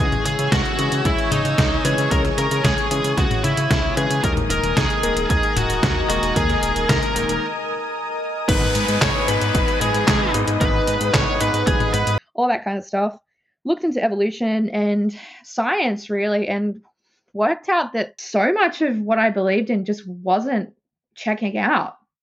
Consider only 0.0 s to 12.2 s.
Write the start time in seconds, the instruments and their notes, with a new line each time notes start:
0.00 analog synth bass C#2, electric grand piano E3 G#3 C#4 G#4, lead electric guitar G#4, analog synth pad C#5 G#5 E6
0.12 closed hi-hat, high tom
0.26 analog synth bass C#3, lead electric guitar G#4, closed hi-hat
0.39 analog synth bass C#3, closed hi-hat
0.52 analog synth bass C#2, lead electric guitar F#4, kick, snare, closed hi-hat
0.65 closed hi-hat
0.79 analog synth bass C#3, electric grand piano E3 G#3 C#4 G#4, closed hi-hat
0.92 analog synth bass C#3, closed hi-hat
1.05 analog synth bass C#2, lead electric guitar E4, kick, closed hi-hat
1.19 closed hi-hat
1.32 analog synth bass C#3, lead electric guitar D#4, closed hi-hat, high tom
1.45 analog synth bass C#3, closed hi-hat
1.58 analog synth bass C#2, kick, snare, closed hi-hat
1.85 analog synth bass C#3, electric grand piano E3 G#3 C#4 B4, lead electric guitar G#4, closed hi-hat
1.98 analog synth bass C#3, closed hi-hat
2.11 analog synth bass C#2, electric grand piano E3 G#3 C#4 G#4, lead electric guitar A#4, analog synth pad D#6, kick, closed hi-hat
2.25 snare, closed hi-hat
2.38 analog synth bass C#3, lead electric guitar A#4, closed hi-hat
2.51 analog synth bass C#3, closed hi-hat
2.64 analog synth bass C#2, lead electric guitar G#4, kick, snare, closed hi-hat
2.78 closed hi-hat
2.91 analog synth bass C#3, electric grand piano E3 G#3 C#4 G#4, closed hi-hat
3.04 analog synth bass C#3, closed hi-hat
3.18 analog synth bass C#2, lead electric guitar F#4, kick, closed hi-hat
3.31 closed hi-hat, high tom
3.44 analog synth bass C#3, lead electric guitar E4, closed hi-hat
3.57 analog synth bass C#3, closed hi-hat
3.71 analog synth bass C#2, kick, snare, closed hi-hat
3.97 analog synth bass C#3, electric grand piano E3 G#3 C#4 B4, lead electric guitar G#4, closed hi-hat
4.11 analog synth bass C#3, closed hi-hat
4.24 analog synth bass D#2, electric grand piano D#3 G#3 A#3 D#4 A#4, analog synth pad A#4 D#5 G#5, lead electric guitar A#4, kick, closed hi-hat
4.37 closed hi-hat, high tom
4.50 analog synth bass D#1, lead electric guitar A#4, closed hi-hat
4.64 analog synth bass D#1, closed hi-hat
4.77 analog synth bass D#2, lead electric guitar G#4, kick, snare, closed hi-hat
4.90 closed hi-hat
5.03 analog synth bass D#1, electric grand piano D#3 G#3 A#3 D#4 A#4, closed hi-hat
5.17 analog synth bass D#1, closed hi-hat
5.30 analog synth bass D#2, lead electric guitar G#4, kick, closed hi-hat
5.43 closed hi-hat
5.56 analog synth bass D#1, lead electric guitar F#4, closed hi-hat, high tom
5.70 analog synth bass D#1, closed hi-hat
5.83 analog synth bass D#2, kick, snare, closed hi-hat
6.10 analog synth bass D#1, electric grand piano D#3 G#3 A#3 D#4 D#5, lead electric guitar F#4, closed hi-hat
6.23 analog synth bass D#1, closed hi-hat
6.36 analog synth bass D#2, electric grand piano D#3 G#3 A#3 D#4 A#4, lead electric guitar G#4, kick, closed hi-hat
6.50 snare, closed hi-hat
6.63 analog synth bass D#1, closed hi-hat
6.76 analog synth bass D#1, closed hi-hat
6.89 analog synth bass D#2, lead electric guitar A#4, kick, snare, closed hi-hat
7.03 closed hi-hat
7.16 analog synth bass D#1, electric grand piano D#3 G#3 A#3 D#4 A#4, closed hi-hat
7.29 analog synth bass D#1, closed hi-hat
8.48 analog synth bass G#1, electric grand piano G#2 G#3 B3 D#4 B4, analog synth pad B4 D#5 G#5 D#6, lead electric guitar B4, kick, closed hi-hat, crash, downlifter
8.62 high tom
8.75 analog synth bass G#2, closed hi-hat
8.88 analog synth bass G#2, closed hi-hat
9.02 analog synth bass G#1, lead electric guitar C#5, kick, snare, clap, closed hi-hat
9.28 electric grand piano G#2 G#3 B3 D#4 B4, analog synth bass G#2, lead electric guitar B4, closed hi-hat
9.41 analog synth bass G#2, closed hi-hat
9.55 analog synth bass G#1, kick, closed hi-hat
9.68 closed hi-hat
9.81 analog synth bass G#2, lead electric guitar G#4, closed hi-hat, high tom
9.94 analog synth bass G#2, closed hi-hat
10.08 analog synth bass G#1, kick, snare, clap, closed hi-hat
10.34 electric grand piano G#2 G#3 B3 D#4 D#5, analog synth bass G#2, closed hi-hat
10.48 analog synth bass G#2, closed hi-hat
10.61 analog synth bass G#1, electric grand piano G#2 G#3 B3 D#4 B4, lead electric guitar B4, analog synth pad F#5, kick, closed hi-hat
10.87 analog synth bass G#2, closed hi-hat
11.01 analog synth bass G#2, closed hi-hat
11.14 analog synth bass G#1, lead electric guitar C#5, kick, snare, clap, closed hi-hat
11.41 electric grand piano G#2 G#3 B3 D#4 B4, analog synth bass G#2, lead electric guitar B4, closed hi-hat
11.54 analog synth bass G#2, closed hi-hat
11.67 analog synth bass G#1, lead electric guitar G#4, kick, closed hi-hat
11.80 closed hi-hat, high tom
11.94 analog synth bass G#2, lead electric guitar B4, closed hi-hat
12.07 analog synth bass G#2, closed hi-hat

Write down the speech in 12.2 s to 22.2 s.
all that kind of stuff. Looked into evolution and science really, and worked out that so much of what I believed in just wasn't checking out